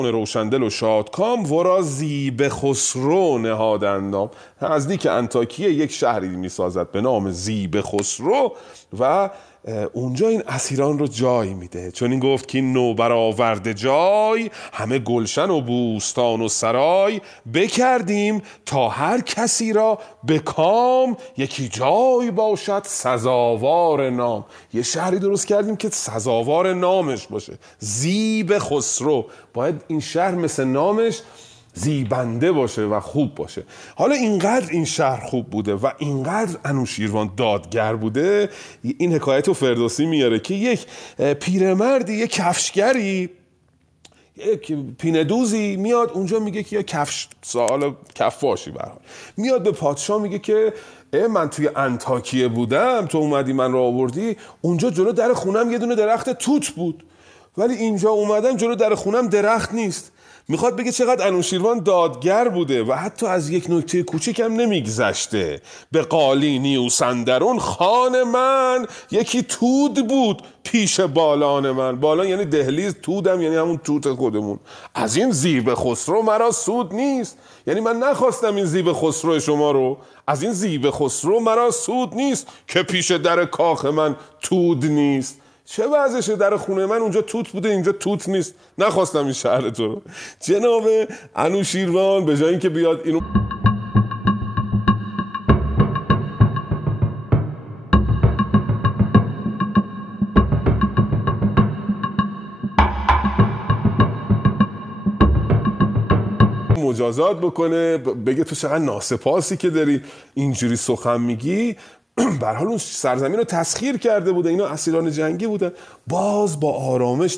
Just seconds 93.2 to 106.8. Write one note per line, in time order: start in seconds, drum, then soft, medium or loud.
93.34 taiko low-mid medium
93.34 taiko high medium
93.34 high woodblock soft
93.50 taiko high soft
93.50 high woodblock soft
93.64 taiko low-mid medium
93.64 taiko high medium
93.64 high woodblock soft
93.81 taiko high soft
93.95 taiko low-mid medium
93.95 taiko high medium
93.95 high woodblock soft
94.11 taiko high soft
94.11 high woodblock soft
94.26 taiko low-mid medium
94.26 taiko high medium
94.26 high woodblock soft
94.41 taiko low-mid medium
94.41 taiko high soft
94.57 taiko low-mid medium
94.57 taiko high soft
94.57 high woodblock soft
94.72 taiko low-mid medium
94.72 taiko high soft
94.87 taiko low-mid medium
94.87 taiko high medium
94.87 high woodblock soft
95.04 taiko high soft
95.18 taiko high soft
95.18 high woodblock soft
95.34 taiko high soft
95.34 high woodblock soft
95.48 taiko medium
95.48 taiko low-mid medium
95.48 taiko mid loud
95.48 taiko high medium
95.48 high woodblock soft
95.65 taiko high soft
95.78 taiko low-mid medium
95.78 taiko mid loud
95.78 taiko high medium
95.78 high woodblock soft
95.95 taiko high soft
95.95 high woodblock soft
96.10 taiko low-mid medium
96.10 taiko mid medium
96.10 taiko high medium
96.10 high woodblock soft
96.26 taiko high soft
96.40 taiko low-mid medium
96.40 taiko mid medium
96.40 taiko high soft
96.40 high woodblock soft
96.56 taiko high soft
96.56 high woodblock soft
96.71 taiko low-mid medium
96.71 taiko mid medium
96.87 taiko low-mid medium
96.87 taiko mid medium
97.02 taiko low-mid medium
97.02 taiko mid medium
97.32 taiko low-mid medium
97.32 taiko mid loud
97.93 taiko loud
97.93 taiko low-mid medium
97.93 taiko mid medium
97.93 taiko high medium
97.93 high woodblock medium
98.08 taiko low-mid medium
98.08 taiko mid medium
98.23 taiko medium
98.23 taiko low-mid medium
98.23 taiko mid loud
98.39 taiko high medium
98.39 high woodblock soft
98.53 taiko low-mid medium
98.53 taiko mid medium
98.53 taiko high medium
98.53 high woodblock soft
98.69 taiko low-mid medium
98.69 taiko mid medium
98.84 taiko low-mid medium
98.84 taiko mid medium
98.84 high woodblock soft
98.99 taiko low-mid medium
98.99 taiko mid medium
98.99 taiko high medium
99.15 taiko low-mid loud
99.15 taiko mid medium
99.15 taiko high medium
99.15 high woodblock soft
99.46 taiko high medium
99.60 taiko high soft
99.60 high woodblock soft
99.75 taiko high medium
99.75 high woodblock soft
100.22 taiko high medium
100.36 taiko medium
100.36 taiko low-mid medium
100.36 taiko mid medium
100.36 taiko high medium
100.36 high woodblock soft
100.52 taiko low-mid medium
100.52 taiko mid medium
100.66 taiko medium
100.66 taiko low-mid medium
100.66 taiko mid loud
100.81 taiko high medium
100.81 high woodblock soft
100.97 taiko low-mid medium
100.97 taiko mid medium
100.97 taiko high medium
100.97 high woodblock soft
101.12 taiko low-mid medium
101.12 taiko mid medium
101.27 taiko low-mid medium
101.27 taiko mid medium
101.27 high woodblock soft
101.42 taiko low-mid medium
101.42 taiko mid medium
101.42 taiko high medium
101.57 taiko low-mid medium
101.57 taiko mid loud
101.57 taiko high medium
101.57 high woodblock soft
101.89 taiko high soft
102.03 taiko high soft
102.03 high woodblock soft
102.18 taiko high medium
102.18 high woodblock soft
102.63 taiko high soft
102.78 taiko rim medium
102.78 taiko loud
102.78 taiko high medium
102.78 high woodblock medium
103.09 taiko rim medium
103.09 taiko medium
103.24 taiko high medium
103.24 high woodblock soft
103.38 taiko low-mid medium
103.38 taiko mid loud
103.38 taiko high medium
103.38 high woodblock soft
103.69 taiko low-mid medium
103.69 taiko mid medium
103.69 high woodblock soft
103.85 taiko low-mid medium
103.85 taiko mid medium
103.85 taiko high medium
103.99 taiko low-mid loud
103.99 taiko mid medium
103.99 taiko high medium
103.99 high woodblock medium
104.30 taiko low-mid medium
104.30 taiko mid medium
104.30 taiko high medium
104.45 taiko low-mid medium
104.45 taiko mid medium
104.45 taiko high soft
104.45 high woodblock soft
104.60 taiko high medium
104.60 high woodblock soft
105.06 taiko high medium
105.20 taiko loud
105.20 taiko low-mid medium
105.20 taiko mid medium
105.20 taiko high medium
105.20 high woodblock medium
105.35 taiko low-mid medium
105.35 taiko mid medium
105.50 taiko low-mid medium
105.50 taiko mid loud
105.65 taiko high medium
105.65 high woodblock soft
105.80 taiko low-mid medium
105.80 taiko mid medium
105.80 taiko high medium
105.80 high woodblock soft
105.95 taiko low-mid medium
105.95 taiko mid medium
106.10 taiko low-mid loud
106.10 taiko mid loud
106.10 high woodblock soft
106.26 taiko high medium
106.40 taiko low-mid loud
106.40 taiko mid medium
106.40 taiko high medium
106.40 high woodblock medium
106.70 taiko low-mid medium
106.70 taiko mid medium